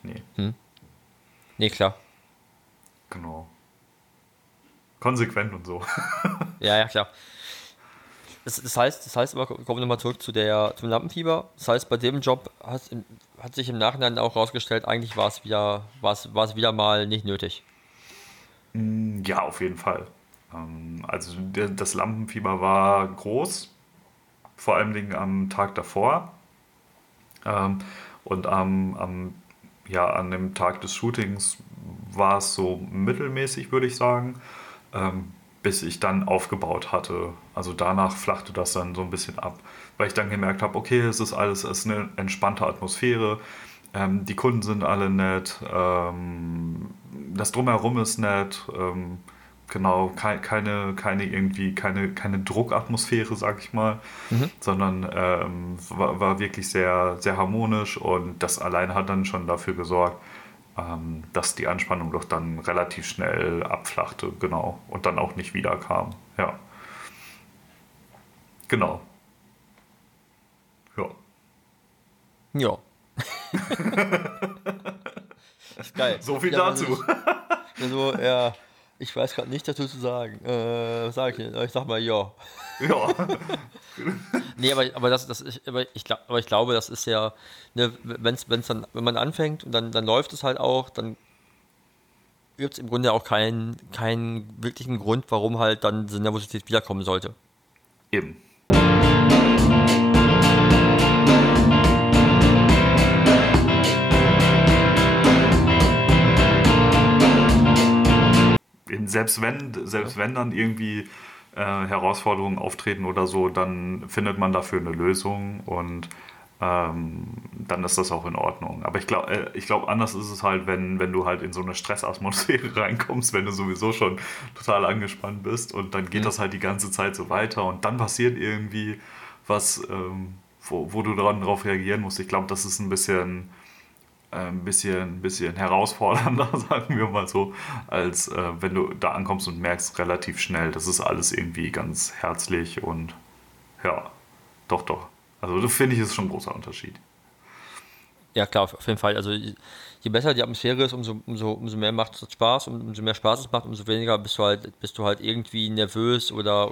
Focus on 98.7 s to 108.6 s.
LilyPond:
<<
  \new Staff \with { instrumentName = "Clean electric guitar" } { \time 7/8 \key bes \lydian \tempo 4 = 106 <bes, d bes d' f'>8 <d bes d' f'>8 <bes, d bes d' f'>16 <bes d' f'>8 <bes d' f'>8. <d bes d' f'>16 <bes d' f'>16 <bes, d bes d' f'>16 <bes d' f'>16 | <bes, d bes d' f'>8 <d bes d' f'>8 <bes, d bes d' f'>16 <bes d' f'>8 <bes d' f'>8. <d bes d' f'>16 <bes d' f'>16 <bes, d bes d' f'>16 <bes d' f'>16 | <c e g c' e'>8 <e g c' e'>8 <c e g c' e'>16 <g c' e'>8 <g c' e'>8. <e g c' e'>16 <g c' e'>16 <c e g c' e'>16 <g c' e'>16 | <c e g c' e'>8 <e g c' e'>8 <c e g c' e'>16 <g c' e'>8 <g c' e'>8. <e g c' e'>16 <g c' e'>16 <c e g c' e'>16 <g c' e'>16 |
<bes, d bes d' f'>8 <d bes d' f'>8 <bes, d bes d' f'>16 <bes d' f'>8 <bes d' f'>8. <d bes d' f'>16 <bes d' f'>16 <bes, d bes d' f'>16 <bes d' f'>16 | }
  \new Staff \with { instrumentName = "Fingered electric bass" } { \clef bass \time 7/8 \key bes \lydian bes,,8 bes,,16 r16 g,,8 d,8 r8 bes,16 bes,,8.~ | bes,,8 bes,,16 r16 g,,8 d,8 r8 bes,16 bes,,8. | c,8 c,16 r16 a,,8 e,8 r8 c16 c,8.~ | c,8 c,16 r16 a,,8 e,8 r8 c16 c,8. |
bes,,8 bes,,16 r16 g,,8 d,8 r8 bes,16 bes,,8. | }
  \new DrumStaff \with { instrumentName = "Drums" } \drummode { \time 7/8 <hh bd>8 <hh bd>8 <hh sn>8 <hh bd>8 hh8 <hh bd>8 hh8 | <hh bd>8 hh8 <hh sn>8 <hh bd>8 <hh bd>8 <hh bd sn>8 <hh bd>8 | <hh bd>8 <hh bd>8 <hh sn>8 <hh bd>8 hh8 <hh bd>8 hh8 | <hh bd>8 hh8 <hh sn>8 <hh bd>8 <hh bd>8 <hh bd>8 <hh bd>8 |
<hh bd>8 <hh bd>8 <hh sn>8 <hh bd>8 hh8 <hh bd>8 hh8 | }
>>